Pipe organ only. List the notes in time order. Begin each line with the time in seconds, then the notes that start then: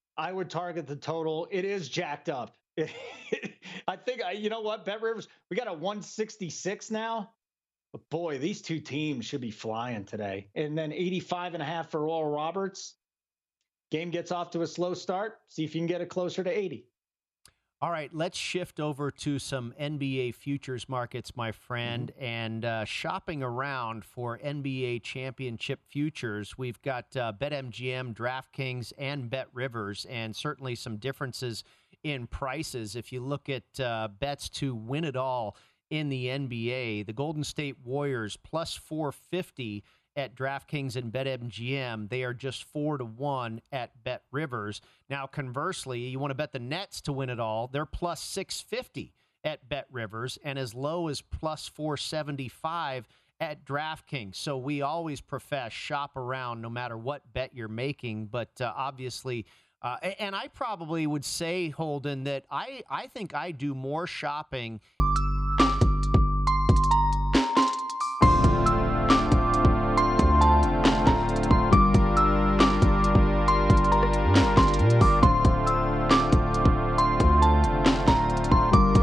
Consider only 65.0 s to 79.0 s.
68.22 D3 A3 C4 F4
71.73 G3 D4 A#4
75.23 D3 A3 C4
78.73 G3 D4 F4 A#4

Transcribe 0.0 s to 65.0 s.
I would target the total. It is jacked up. I think I, you know what, Bet Rivers, we got a 166 now. But boy, these two teams should be flying today. And then 85 and a half for Oral Roberts. Game gets off to a slow start. See if you can get it closer to 80. All right, let's shift over to some NBA futures markets, my friend, mm-hmm. and uh, shopping around for NBA championship futures. We've got uh, BetMGM, DraftKings, and Bet Rivers, and certainly some differences in prices. If you look at uh, bets to win it all in the NBA, the Golden State Warriors plus 450 at DraftKings and BetMGM. They are just four to one at Bet Rivers. Now, conversely, you want to bet the Nets to win it all. They're plus six fifty at Bet Rivers and as low as plus four seventy five at DraftKings. So we always profess shop around no matter what bet you're making. But uh, obviously, uh, and I probably would say, Holden, that I, I think I do more shopping